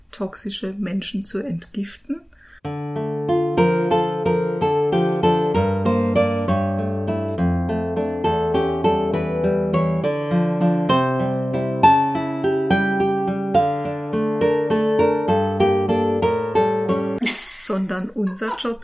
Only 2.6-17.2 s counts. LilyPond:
\new Staff \with { instrumentName = "Nylon-string guitar" } { \time 6/8 \key d \minor \tempo 4. = 67 << { r4. bes'8 a'8 bes'8 | a'8 g'8 a'8 bes'8 c''8 d''8 | cis''4. r4. | a'8 g'8 a'8 b'4 cis''8 |
d''4. c''4. | a''4. g''4. | f''4. bes'8 a'8 bes'8 | a'8 g'8 a'8 bes'8 a'8 cis''8 | } \\ { d8 a8 f'8 f8 f'8 f8 | d8 f8 <f d'>8 g,8 bes8 <bes d'>8 | g,8 a8 <a e'>8 f,8 a8 <a d'>8 | e,8 cis'8 g8 e8 g8 e8 |
d8 f8 <f d'>8 c8 g8 <g e'>8 | cis8 e'8 g'8 g8 g'8 g8 | d8 d'8 a8 d'8 a8 d'8 | g,8 bes8 <bes d'>8 a,8 g8 <g cis'>8 | } >> }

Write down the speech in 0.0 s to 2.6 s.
toxische Menschen zu entgiften,